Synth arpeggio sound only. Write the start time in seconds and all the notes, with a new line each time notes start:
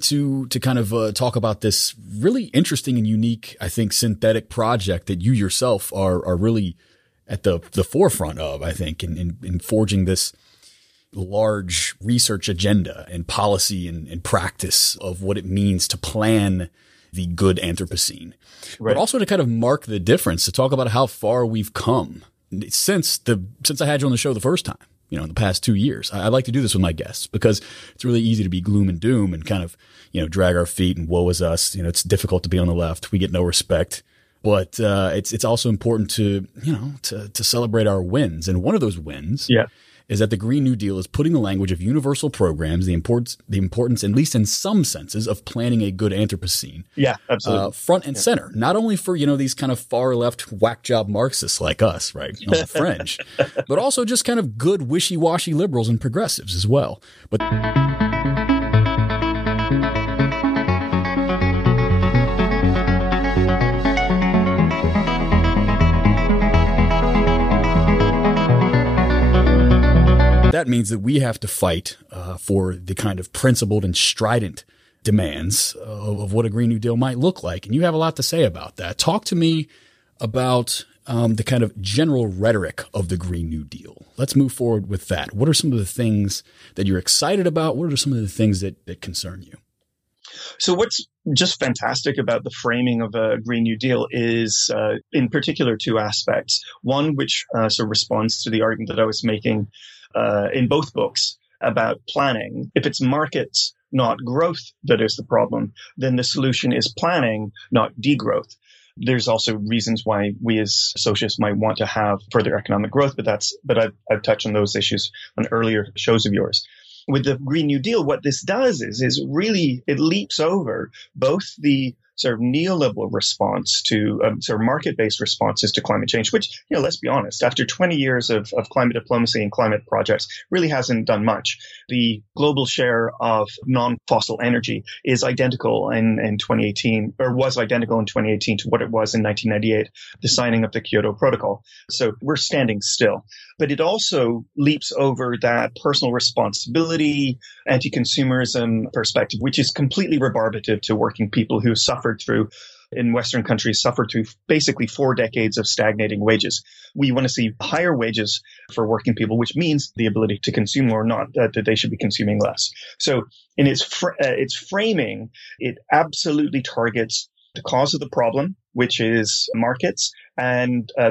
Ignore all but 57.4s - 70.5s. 57.51 A2
57.76 C#3
58.00 A2
58.24 C#3
58.49 C#4
58.73 A2
58.98 A2
59.22 E4
59.46 A2
59.70 C#3
59.95 A2
60.19 C#3
60.44 C#4
60.68 F#2
60.92 F#2
61.17 C#4
61.41 F#2
61.66 B2
61.90 F#2
62.14 B2
62.39 A3
62.63 F#2
62.87 F#2
63.12 C#4
63.36 F#2
63.61 B2
63.85 C#4
64.10 F#3
64.34 F#2
64.58 E2
64.83 E2
65.07 B3
65.32 E2
65.56 G#2
65.81 E2
66.05 G#2
66.29 G#3
66.54 E2
66.78 E2
67.02 B3
67.27 E2
67.51 G#2
67.75 E2
68.00 G#2
68.24 G#3
68.49 B2
68.73 B2
68.97 F#4
69.22 B2
69.46 E3
69.70 B2
69.95 E3
70.19 D4
70.44 B2